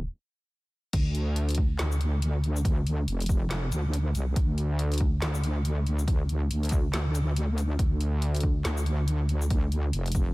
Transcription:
0.93 wobble bass D2, kick, closed hi-hat, crash
1.15 closed hi-hat
1.36 closed hi-hat
1.49 closed hi-hat
1.50 closed hi-hat
1.55 kick, closed hi-hat
1.79 wobble bass D2, snare, clap, closed hi-hat
1.92 shaker
2.01 closed hi-hat
2.22 closed hi-hat
2.44 closed hi-hat
2.56 shaker
2.65 kick, closed hi-hat
2.87 closed hi-hat
3.08 wobble bass F1, closed hi-hat
3.20 closed hi-hat
3.22 closed hi-hat
3.26 kick, closed hi-hat, shaker
3.51 snare, clap, closed hi-hat
3.72 wobble bass D2, closed hi-hat, shaker
3.93 closed hi-hat
4.15 wobble bass C2, closed hi-hat, shaker
4.36 wobble bass D2, kick, closed hi-hat
4.58 closed hi-hat
4.79 closed hi-hat
4.92 closed hi-hat
4.93 closed hi-hat
4.98 kick, closed hi-hat
5.22 wobble bass D2, snare, clap, closed hi-hat
5.35 shaker
5.44 closed hi-hat
5.65 closed hi-hat
5.87 closed hi-hat
5.99 shaker
6.08 kick, closed hi-hat
6.29 closed hi-hat
6.50 wobble bass D2, closed hi-hat
6.63 closed hi-hat
6.65 closed hi-hat
6.69 kick, closed hi-hat, shaker
6.93 wobble bass D2, snare, clap, closed hi-hat
7.15 closed hi-hat, shaker
7.36 closed hi-hat
7.58 closed hi-hat, shaker
7.79 wobble bass D2, kick, closed hi-hat
8.01 closed hi-hat
8.22 closed hi-hat
8.35 closed hi-hat
8.36 closed hi-hat
8.40 kick, closed hi-hat
8.65 wobble bass D2, snare, clap, closed hi-hat
8.77 shaker
8.86 closed hi-hat
9.08 closed hi-hat
9.29 closed hi-hat
9.42 shaker
9.50 kick, closed hi-hat
9.72 closed hi-hat
9.93 wobble bass F1, closed hi-hat
10.06 closed hi-hat
10.08 closed hi-hat
10.12 kick, closed hi-hat, shaker

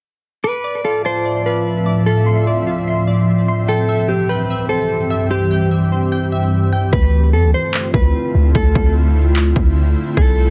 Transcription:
0.44 ambient pad D2 A2 F3 C4 E5, clean electric guitar B4, synth keys D6
0.64 synth keys D5
0.84 synth keys F4, clean electric guitar A4
1.05 clean electric guitar C5, synth keys A5
1.25 synth keys D5
1.46 synth keys F4, clean electric guitar B4
1.86 synth keys D5
2.06 synth keys F4, clean electric guitar A4
2.26 synth keys C6
2.47 synth keys D5
2.67 synth keys F4
2.88 synth keys C6
3.07 synth keys D5
3.48 synth keys C6
3.68 ambient pad C2 G2 E3 G4, clean electric guitar A4, synth keys G5
3.89 synth keys E5
4.08 synth keys C4, clean electric guitar G4
4.29 clean electric guitar B4, synth keys G5
4.50 synth keys E5
4.69 clean electric guitar A4, synth keys C5
5.10 synth keys E5
5.31 clean electric guitar G4, synth keys C5
5.51 synth keys G5
5.71 synth keys E5
5.92 synth keys C5
6.12 synth keys G5
6.32 synth keys E5
6.73 synth keys G5
6.93 808-style bass D2, ambient pad D3 A3 C4 E4 F4, clean electric guitar B4, kick
7.33 808-style bass F2, clean electric guitar A4
7.44 808-style bass D2
7.54 clean electric guitar C5
7.74 clap
7.94 808-style bass D2, clean electric guitar B4, kick
8.35 808-style bass D2
8.55 808-style bass D2, clean electric guitar A4, kick
8.75 808-style bass D2, kick
9.36 clap
9.56 808-style bass D2, kick
10.17 808-style bass C2, clean electric guitar A4, kick

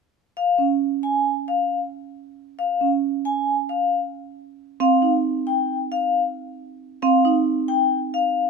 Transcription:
0.37 vibraphone F5
0.58 marimba C#4
1.03 vibraphone G#5
1.48 vibraphone F5
2.59 vibraphone F5
2.81 marimba C#4
3.25 vibraphone G#5
3.69 vibraphone F5
4.80 marimba C4, vibraphone F5
5.02 marimba D#4
5.47 vibraphone G5
5.92 vibraphone F5
7.02 marimba C4, vibraphone F5
7.25 marimba D#4
7.68 vibraphone G5
8.14 vibraphone F5

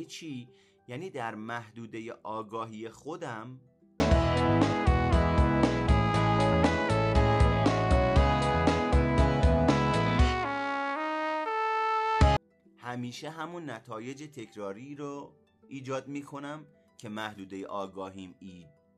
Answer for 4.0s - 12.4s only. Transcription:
Already playing: clean electric guitar F#3, twelve-string acoustic guitar A3 B3 F#4, trumpet E4
4.10 picked electric bass E1, twelve-string acoustic guitar E2 B2 E3 G#3 B3 E4, kick, crash
4.36 clean electric guitar B3, closed hi-hat
4.48 picked electric bass G#1
4.61 twelve-string acoustic guitar E3 G#3 B3 E4, trumpet G#4, snare, closed hi-hat
4.86 picked electric bass E1, clean electric guitar B3, trumpet F#4, kick, closed hi-hat
5.12 picked electric bass E2, twelve-string acoustic guitar E2 B2 E3 G#3 B3 E4, trumpet E4, kick, closed hi-hat
5.37 picked electric bass C#2, clean electric guitar B3, kick, closed hi-hat
5.63 picked electric bass B1, twelve-string acoustic guitar E3 G#3 B3 E4, snare, closed hi-hat
5.88 picked electric bass A1, clean electric guitar A2, twelve-string acoustic guitar G#3 C#4 E4, trumpet G#4, kick, closed hi-hat
6.14 picked electric bass A1, twelve-string acoustic guitar A2 E3 G#3 C#4 E4, closed hi-hat
6.38 clean electric guitar C#4, closed hi-hat
6.52 picked electric bass E2
6.64 twelve-string acoustic guitar E3 G#3 C#4 E4, trumpet B4, snare, closed hi-hat
6.89 picked electric bass A1, clean electric guitar C#4, trumpet A4, closed hi-hat
7.15 twelve-string acoustic guitar A2 E3 G#3 C#4 E4, picked electric bass A2, trumpet G#4, kick, closed hi-hat
7.39 picked electric bass A1, clean electric guitar B3, kick, closed hi-hat
7.52 clean electric guitar C#4
7.65 picked electric bass A1, twelve-string acoustic guitar E3 G#3 C#4 E4, trumpet F#4, snare, closed hi-hat
7.91 picked electric bass B1, twelve-string acoustic guitar G#3 C#4 E4, kick, closed hi-hat
8.16 picked electric bass C#2, twelve-string acoustic guitar C#3 E3 G#3 B3 E4, trumpet G#4, kick, closed hi-hat
8.41 clean electric guitar B3, closed hi-hat
8.54 picked electric bass E2
8.67 twelve-string acoustic guitar E3 G#3 B3 E4, trumpet G#4, snare, closed hi-hat
8.93 picked electric bass C#2, twelve-string acoustic guitar G#3 B3 E4, trumpet E4, kick, closed hi-hat
9.18 picked electric bass C#3, twelve-string acoustic guitar C#3 E3 G#3 B3 E4, kick, closed hi-hat
9.42 picked electric bass D#2, clean electric guitar B3, kick, closed hi-hat
9.68 picked electric bass C#2, twelve-string acoustic guitar E3 G#3 B3 E4, trumpet E4, snare, closed hi-hat
9.93 picked electric bass A1, twelve-string acoustic guitar G#3 B3 E4, clean electric guitar A3, closed hi-hat
10.06 clean electric guitar B3
10.19 trumpet F#4, kick, crash
10.44 trumpet C#4
10.96 trumpet D#4
11.46 trumpet A4
12.21 picked electric bass C#2, twelve-string acoustic guitar C#3 G#3 C#4 D#4 G#4, trumpet G#4, kick, crash

